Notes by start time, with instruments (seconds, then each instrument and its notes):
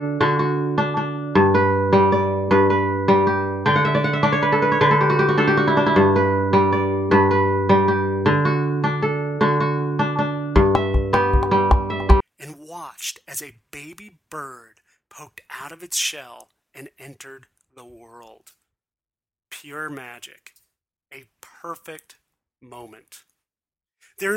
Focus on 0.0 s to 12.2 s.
Already playing: kora D3 D4 F#4 A4
0.20 kora D3 F#4
0.39 kora F#4
0.78 kora D4
0.97 kora D4
1.35 kora G2
1.54 kora B4
1.93 kora G3
2.12 kora D5
2.51 kora G2 B4
2.70 kora B4
3.08 kora G3
3.27 kora G4
3.66 kora D3 G5
3.76 kora F#5
3.85 kora E5
3.95 kora D5
4.04 kora F#5
4.13 kora E5
4.23 kora D4 D5
4.32 kora C#5
4.42 kora B4
4.52 kora A4
4.62 kora B4
4.72 kora C#5
4.81 kora D3 B4
4.91 kora A4
5.01 kora G4
5.10 kora F#4
5.19 kora G4
5.29 kora F#4
5.38 kora D4 A4
5.47 kora G4
5.57 kora F#4
5.67 kora E4
5.77 kora D4
5.86 kora E4
5.96 kora G2
6.16 kora B4
6.53 kora G3
6.72 kora D5
7.11 kora G2 B4
7.31 kora B4
7.69 kora G3
7.88 kora G4
8.26 kora D3
8.45 kora F#4
8.84 kora D4
9.02 kora A4
9.41 kora D3 F#4
9.60 kora F#4
9.99 kora D4
10.19 kora D4
10.56 kora G2, calabash thump
10.75 kora E5, calabash click
10.94 calabash thump, calabash click
11.13 kora B3 G4, calabash click
11.33 calabash thump
11.43 calabash click
11.51 kora G3
11.71 calabash thump, calabash click
11.90 kora E5
12.00 calabash click
12.09 kora G3, calabash thump, calabash click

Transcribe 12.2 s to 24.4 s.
and watched as a baby bird poked out of its shell and entered the world. Pure magic. A perfect moment. Their